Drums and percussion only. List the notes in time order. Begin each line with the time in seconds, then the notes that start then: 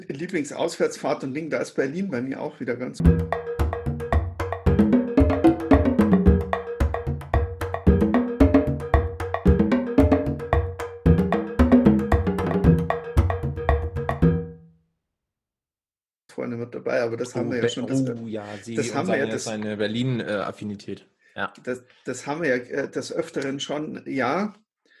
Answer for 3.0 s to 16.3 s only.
3.05 bombo low, cowbell, high conga, low conga, djembe bass
3.19 djembe slap, high conga
3.32 bombo rim, cowbell
3.47 cowbell
3.59 bombo low, djembe slap, djembe tone, low conga
3.73 bombo rim, cowbell
3.86 high conga
4.00 cowbell, djembe slap
4.12 bombo rim, bombo low, low conga, djembe bass
4.27 high conga
4.39 bombo rim, cowbell, djembe slap, djembe tone
4.52 bombo rim
4.66 bombo low, cowbell, high conga, djembe bass, low conga
4.80 djembe slap
4.94 cowbell
5.08 cowbell
5.20 bombo low, djembe tone, djembe bass, low conga
5.33 bombo rim, cowbell
5.47 high conga
5.60 cowbell, djembe slap
5.73 bombo rim, bombo low, cowbell, djembe bass, low conga
5.87 high conga
6.00 bombo rim, cowbell, djembe slap, djembe tone
6.13 bombo rim
6.27 bombo rim, bombo low, cowbell, high conga, djembe bass, low conga
6.40 bombo rim, djembe slap, high conga
6.53 bombo rim, cowbell
6.67 cowbell
6.80 bombo low, djembe slap, djembe tone, low conga
6.94 bombo rim, cowbell, djembe slap
7.07 high conga
7.21 djembe slap
7.33 bombo rim, bombo low, cowbell, high conga, low conga, djembe bass
7.60 cowbell, djembe slap, high conga, djembe tone
7.73 bombo rim, high conga
7.87 bombo low, cowbell, high conga, low conga, djembe bass
8.00 djembe slap, high conga
8.14 bombo rim, cowbell
8.28 cowbell
8.40 bombo low, djembe slap, djembe tone, djembe bass, low conga
8.54 bombo rim, cowbell
8.67 high conga
8.80 cowbell, djembe slap
8.94 bombo rim, bombo low, cowbell, djembe bass, low conga
9.07 high conga
9.20 bombo rim, cowbell, djembe slap, djembe tone
9.34 bombo rim
9.46 bombo low, cowbell, high conga, djembe bass, low conga
9.60 high conga
9.87 cowbell
9.99 bombo low, djembe slap, djembe tone, low conga, djembe bass
10.13 bombo rim, cowbell
10.26 high conga
10.39 cowbell, djembe slap
10.53 bombo rim, bombo low, cowbell, djembe bass
10.66 high conga
10.79 bombo rim, cowbell, djembe slap
11.06 bombo low, cowbell, high conga, low conga, djembe bass
11.19 djembe slap, high conga
11.32 bombo rim, cowbell
11.47 cowbell
11.59 bombo low, djembe slap, djembe tone, low conga
11.72 bombo rim, cowbell
11.85 high conga
11.99 cowbell, djembe slap
12.12 bombo rim, bombo low, cowbell, low conga, djembe bass
12.25 high conga
12.38 bombo rim, cowbell, djembe slap, djembe tone
12.51 bombo rim
12.64 bombo rim, bombo low, cowbell, high conga, low conga, djembe bass
12.79 djembe slap
12.90 bombo rim, cowbell, djembe slap
13.04 cowbell
13.16 bombo low, djembe slap, high conga, djembe tone, low conga, djembe bass
13.30 bombo rim, cowbell
13.43 high conga
13.56 cowbell, low conga, djembe bass
13.69 bombo rim, bombo low, cowbell, low conga, djembe bass
13.82 bombo rim, low conga, djembe bass
13.96 cowbell, djembe slap, high conga
14.09 bombo rim, djembe slap, high conga
14.22 bombo low, cowbell, low conga, djembe bass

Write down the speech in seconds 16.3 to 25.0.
vorne mit dabei, aber das oh, haben wir ja schon. Das, oh ja, Sie das haben wir ja das, eine Berlin-Affinität. Ja. Das, das haben wir ja äh, des Öfteren schon. Ja,